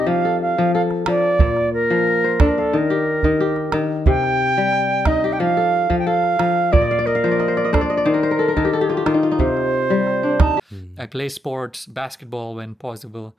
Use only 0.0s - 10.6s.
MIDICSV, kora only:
0, 0, Header, 1, 2, 480
1, 0, Start_track
1, 0, Tempo, 667408
1, 1005, Time_signature, 4, 2, 24, 8
1, 7622, End_track
2, 0, Start_track
2, 0, Title_t, "Kora"
2, 0, Program_c, 0, 46
2, 0, Note_on_c, 0, 48, 79
2, 0, Note_on_c, 0, 55, 66
2, 0, Note_on_c, 0, 60, 55
2, 0, Note_on_c, 0, 63, 75
2, 0, Note_on_c, 0, 67, 60
2, 47, Note_on_c, 0, 53, 77
2, 81, Note_off_c, 0, 48, 0
2, 81, Note_off_c, 0, 55, 0
2, 179, Note_on_c, 0, 69, 57
2, 411, Note_off_c, 0, 53, 0
2, 420, Note_on_c, 0, 53, 72
2, 534, Note_off_c, 0, 69, 0
2, 537, Note_on_c, 0, 69, 61
2, 764, Note_off_c, 0, 53, 0
2, 773, Note_on_c, 0, 53, 70
2, 955, Note_off_c, 0, 67, 0
2, 980, Note_off_c, 0, 63, 0
2, 989, Note_off_c, 0, 60, 0
2, 1007, Note_on_c, 0, 46, 77
2, 1041, Note_off_c, 0, 53, 0
2, 1050, Note_off_c, 0, 69, 0
2, 1369, Note_on_c, 0, 53, 68
2, 1613, Note_on_c, 0, 72, 54
2, 1728, Note_on_c, 0, 62, 74
2, 1855, Note_on_c, 0, 77, 58
2, 1967, Note_on_c, 0, 51, 74
2, 2001, Note_off_c, 0, 46, 0
2, 2001, Note_off_c, 0, 53, 0
2, 2010, Note_off_c, 0, 62, 0
2, 2087, Note_on_c, 0, 67, 62
2, 2323, Note_off_c, 0, 51, 0
2, 2332, Note_on_c, 0, 51, 74
2, 2446, Note_off_c, 0, 67, 0
2, 2449, Note_on_c, 0, 67, 61
2, 2467, Note_off_c, 0, 72, 0
2, 2573, Note_off_c, 0, 77, 0
2, 2675, Note_off_c, 0, 51, 0
2, 2684, Note_on_c, 0, 51, 73
2, 2925, Note_on_c, 0, 48, 79
2, 2961, Note_off_c, 0, 51, 0
2, 3290, Note_on_c, 0, 55, 67
2, 3464, Note_off_c, 0, 67, 0
2, 3643, Note_on_c, 0, 63, 74
2, 3768, Note_on_c, 0, 67, 63
2, 3884, Note_on_c, 0, 53, 80
2, 3920, Note_off_c, 0, 48, 0
2, 3920, Note_off_c, 0, 55, 0
2, 4006, Note_on_c, 0, 69, 58
2, 4233, Note_off_c, 0, 53, 0
2, 4242, Note_on_c, 0, 53, 73
2, 4360, Note_off_c, 0, 69, 0
2, 4363, Note_on_c, 0, 69, 64
2, 4590, Note_off_c, 0, 53, 0
2, 4599, Note_on_c, 0, 53, 68
2, 4784, Note_off_c, 0, 67, 0
2, 4810, Note_off_c, 0, 63, 0
2, 4837, Note_on_c, 0, 74, 63
2, 4838, Note_on_c, 0, 46, 75
2, 4879, Note_off_c, 0, 53, 0
2, 4881, Note_off_c, 0, 69, 0
2, 4901, Note_on_c, 0, 75, 60
2, 4969, Note_on_c, 0, 77, 67
2, 5022, Note_off_c, 0, 74, 0
2, 5025, Note_on_c, 0, 74, 68
2, 5068, Note_off_c, 0, 75, 0
2, 5083, Note_on_c, 0, 75, 69
2, 5139, Note_off_c, 0, 77, 0
2, 5142, Note_on_c, 0, 77, 70
2, 5206, Note_on_c, 0, 53, 67
2, 5206, Note_on_c, 0, 72, 61
2, 5258, Note_off_c, 0, 74, 0
2, 5261, Note_on_c, 0, 74, 61
2, 5304, Note_off_c, 0, 75, 0
2, 5319, Note_on_c, 0, 75, 64
2, 5377, Note_off_c, 0, 72, 0
2, 5380, Note_on_c, 0, 72, 60
2, 5441, Note_off_c, 0, 74, 0
2, 5444, Note_on_c, 0, 74, 63
2, 5487, Note_off_c, 0, 75, 0
2, 5499, Note_on_c, 0, 75, 61
2, 5555, Note_off_c, 0, 72, 0
2, 5558, Note_on_c, 0, 62, 73
2, 5558, Note_on_c, 0, 72, 66
2, 5615, Note_off_c, 0, 74, 0
2, 5618, Note_on_c, 0, 74, 65
2, 5661, Note_off_c, 0, 75, 0
2, 5680, Note_on_c, 0, 75, 63
2, 5732, Note_off_c, 0, 74, 0
2, 5735, Note_on_c, 0, 74, 65
2, 5792, Note_off_c, 0, 72, 0
2, 5793, Note_on_c, 0, 51, 80
2, 5794, Note_on_c, 0, 72, 63
2, 5837, Note_off_c, 0, 62, 0
2, 5839, Note_off_c, 0, 46, 0
2, 5839, Note_off_c, 0, 53, 0
2, 5854, Note_on_c, 0, 70, 66
2, 5860, Note_off_c, 0, 77, 0
2, 5917, Note_off_c, 0, 72, 0
2, 5920, Note_on_c, 0, 72, 66
2, 5975, Note_off_c, 0, 70, 0
2, 5978, Note_on_c, 0, 70, 63
2, 6034, Note_on_c, 0, 69, 63
2, 6098, Note_off_c, 0, 70, 0
2, 6101, Note_on_c, 0, 70, 62
2, 6153, Note_off_c, 0, 51, 0
2, 6158, Note_off_c, 0, 69, 0
2, 6161, Note_on_c, 0, 51, 69
2, 6161, Note_on_c, 0, 69, 62
2, 6204, Note_off_c, 0, 74, 0
2, 6219, Note_on_c, 0, 67, 63
2, 6278, Note_off_c, 0, 69, 0
2, 6281, Note_on_c, 0, 69, 65
2, 6324, Note_off_c, 0, 70, 0
2, 6335, Note_off_c, 0, 67, 0
2, 6337, Note_on_c, 0, 67, 68
2, 6397, Note_on_c, 0, 65, 64
2, 6448, Note_off_c, 0, 67, 0
2, 6450, Note_off_c, 0, 75, 0
2, 6451, Note_on_c, 0, 67, 64
2, 6508, Note_off_c, 0, 51, 0
2, 6514, Note_off_c, 0, 65, 0
2, 6516, Note_on_c, 0, 51, 70
2, 6516, Note_on_c, 0, 65, 62
2, 6574, Note_on_c, 0, 63, 65
2, 6635, Note_off_c, 0, 65, 0
2, 6638, Note_on_c, 0, 65, 63
2, 6697, Note_off_c, 0, 63, 0
2, 6699, Note_on_c, 0, 63, 65
2, 6758, Note_on_c, 0, 48, 74
2, 6774, Note_off_c, 0, 72, 0
2, 6799, Note_off_c, 0, 51, 0
2, 7122, Note_on_c, 0, 55, 66
2, 7228, Note_off_c, 0, 69, 0
2, 7359, Note_on_c, 0, 62, 56
2, 7402, Note_off_c, 0, 63, 0
2, 7467, Note_off_c, 0, 67, 0
2, 7479, Note_on_c, 0, 63, 76
2, 7622, Note_off_c, 0, 48, 0
2, 7622, Note_off_c, 0, 55, 0
2, 7622, Note_off_c, 0, 62, 0
2, 7622, Note_off_c, 0, 63, 0
2, 7622, Note_off_c, 0, 65, 0
2, 7622, End_track
0, 0, End_of_file